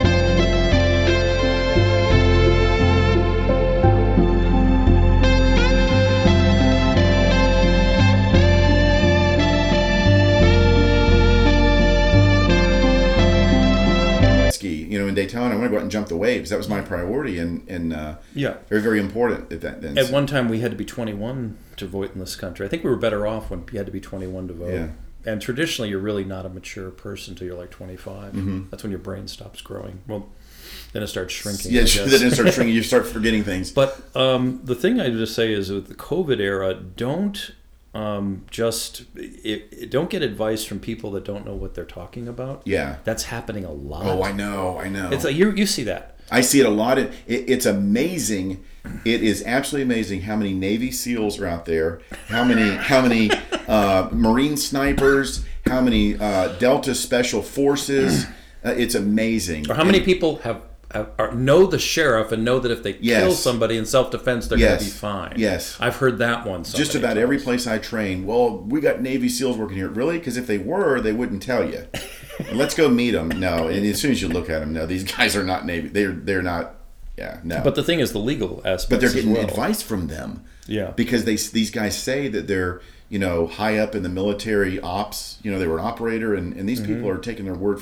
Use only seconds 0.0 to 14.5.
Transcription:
0.03 upright bass F1, felt piano F3, string section G3 F4 A4, lead electric guitar C5
0.38 felt piano F4, lead electric guitar E5
0.72 upright bass F1, felt piano C4, lead electric guitar D5
1.07 felt piano F4, lead electric guitar C5
1.42 felt piano C4
1.75 upright bass G1, felt piano F4
2.10 upright bass F1, felt piano C3, lead electric guitar A4
2.46 felt piano F4
2.80 upright bass F1, felt piano C4
3.14 felt piano F4
3.49 felt piano C4 C5
3.83 upright bass G1, felt piano F4 G5
4.17 upright bass F1, felt piano F3, string section C4 A5
4.53 felt piano C4
4.87 upright bass F1, felt piano F3
5.21 felt piano C4, lead electric guitar C5
5.56 felt piano F3, lead electric guitar C5
5.90 upright bass G1, felt piano C4
6.25 upright bass F1, felt piano F3, lead electric guitar E5
6.60 felt piano C4
6.94 upright bass F1, felt piano F3, lead electric guitar D5
7.29 felt piano C4, lead electric guitar C5
7.63 felt piano F3
7.98 upright bass G1, felt piano C4, lead electric guitar C5
8.32 upright bass F1, felt piano F3, string section A#3, lead electric guitar D5
8.67 felt piano D4
9.02 upright bass F1, felt piano F3
9.37 felt piano D4, lead electric guitar E5
9.71 felt piano F3, lead electric guitar D5
10.06 upright bass G1, felt piano D4
10.40 upright bass F1, felt piano F3, lead electric guitar A#4
10.76 felt piano D4
11.08 upright bass F1, felt piano F3
11.45 felt piano D4, lead electric guitar D5
11.79 felt piano F3
12.13 upright bass G1, felt piano D4
12.47 upright bass F1, felt piano F3, string section G3 C4, lead electric guitar C5
12.83 felt piano C4
13.16 upright bass F1, felt piano F3, lead electric guitar E5
13.52 felt piano C4
13.87 felt piano F3
14.20 upright bass G1, felt piano C4, lead electric guitar D5

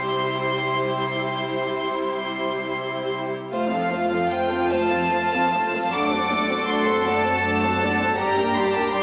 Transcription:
Already playing: cello section C3, viola section G3 E4, violin section G4 C5 C6
3.52 double bass section F2, viola section A3 F4, cello section F4, violin section C5 F5
3.72 viola section F3 C4, violin section A4 F5
3.91 viola section A3 F4, violin section C5
4.11 viola section F3 C4, violin section A4 F5
4.29 viola section A3 F4, violin section C5 G5
4.49 viola section F3 C4, violin section A4 F5
4.71 viola section A3 F4, violin section C5 A5
4.90 viola section F3 C4, violin section A4 F5
5.10 viola section A3 F4, violin section C5
5.31 violin section A4 F5
5.35 viola section F3 C4
5.53 viola section A3 F4, violin section C5
5.73 viola section F3 C4, violin section A4 F5
5.92 double bass section F#2, viola section A3 D4, violin section F#4 D5 D6, cello section A4
6.11 viola section C4 F#4, violin section A4 C5
6.30 viola section A3 D4, violin section F#4 D5
6.49 viola section C4 F#4, violin section A4 C5
6.67 viola section A3 D4, violin section F#4 D5 C6
6.86 viola section C4 F#4, violin section A4 C5
7.05 viola section A3 D4, violin section F#4 D5 A5
7.23 viola section C4 F#4, violin section A4 C5
7.43 viola section A3 D4, violin section F#4 D5
7.62 viola section C4 F#4, violin section A4 C5
7.81 viola section A3 D4, violin section F#4 D5
7.98 violin section A4 C5
8.03 viola section C4 F#4
8.18 double bass section G2, viola section G3 G4, cello section G4, violin section G4 D5 A#5
8.37 viola section A#3 D4, violin section A#4 G5
8.56 viola section G3 G4, violin section G4 D5 C6
8.65 violin section A#5
8.73 viola section A#3, violin section A#4 G5 A5
8.77 viola section D4
8.83 violin section A#5
8.92 viola section G3 G4, violin section G4 D5 C6

